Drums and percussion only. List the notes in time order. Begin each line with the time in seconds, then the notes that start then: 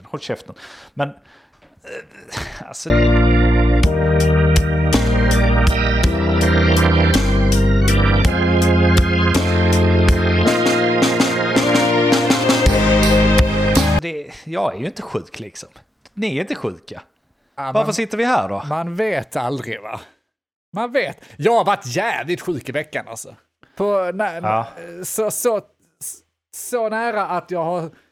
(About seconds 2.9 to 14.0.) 3.83 kick, closed hi-hat
4.20 closed hi-hat
4.56 kick, closed hi-hat
4.93 snare, closed hi-hat
5.31 closed hi-hat
5.67 kick, closed hi-hat
6.03 kick, closed hi-hat
6.41 closed hi-hat
6.77 closed hi-hat
7.14 snare, closed hi-hat
7.52 closed hi-hat
7.88 closed hi-hat
8.25 kick, closed hi-hat
8.62 closed hi-hat
8.97 kick, closed hi-hat
9.35 snare, closed hi-hat
9.73 closed hi-hat
10.09 kick, closed hi-hat
10.47 snare
10.66 snare
11.02 snare
11.20 snare
11.56 snare
11.75 snare
12.12 snare
12.30 snare
12.49 snare
12.66 kick, crash, tambourine
13.03 ride, tambourine
13.38 kick, ride
13.75 snare, ride, tambourine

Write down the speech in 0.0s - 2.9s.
Håll käften. Men alltså